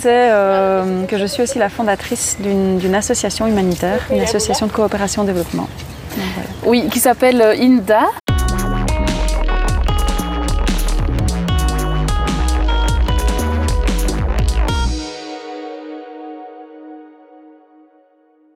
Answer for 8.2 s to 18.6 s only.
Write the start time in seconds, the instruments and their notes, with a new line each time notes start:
8.28 wobble bass D#1, ambient pad D#4, clean electric guitar F#4, kick
8.39 closed hi-hat, shaker
8.48 wobble bass D#1, closed hi-hat
8.55 ambient pad A#4, shaker
8.61 ambient pad C#5
8.88 wobble bass A#1, clean electric guitar D#4, kick, closed hi-hat
8.99 wobble bass D#1
9.08 snare
9.19 wobble bass F#1
9.28 closed hi-hat
9.39 wobble bass D#1
9.45 clean electric guitar F#4, ambient pad F#5
9.68 kick, closed hi-hat
9.79 wobble bass D#1
9.88 clean electric guitar G#4, kick
9.99 closed hi-hat, shaker
10.08 snare, closed hi-hat
10.19 wobble bass A#1, shaker
10.48 wobble bass D#1, kick, closed hi-hat
10.68 snare
10.79 shaker
10.88 closed hi-hat
10.99 kick
11.08 wobble bass D#1
11.19 kick
11.28 wobble bass A#1, closed hi-hat
11.48 wobble bass G#1, analog synth pad G#3 D#4 F#4 B4, clean electric guitar F#4, kick
11.56 ambient pad G#4, closed hi-hat, shaker
11.68 wobble bass G#1, closed hi-hat
11.79 shaker
12.08 wobble bass D#1, clean electric guitar G#4, kick, closed hi-hat
12.19 wobble bass G#1
12.28 snare
12.34 ambient pad B4
12.39 wobble bass B1
12.48 closed hi-hat
12.59 wobble bass G#1
12.68 clean electric guitar A#4
12.88 kick, closed hi-hat
12.99 wobble bass G#1
13.08 clean electric guitar B4, kick
13.19 closed hi-hat, shaker
13.28 snare, closed hi-hat
13.39 wobble bass D#2, shaker
13.68 wobble bass F#1, kick, closed hi-hat
13.88 snare
13.99 shaker
14.08 wobble bass G#1, closed hi-hat
14.19 kick
14.28 wobble bass G#1
14.39 kick
14.48 closed hi-hat
14.68 wobble bass D#1, ambient pad D#4, clean electric guitar A#4, kick, crash
14.75 ambient pad A#4
14.81 ambient pad C#5
14.86 ambient pad F#5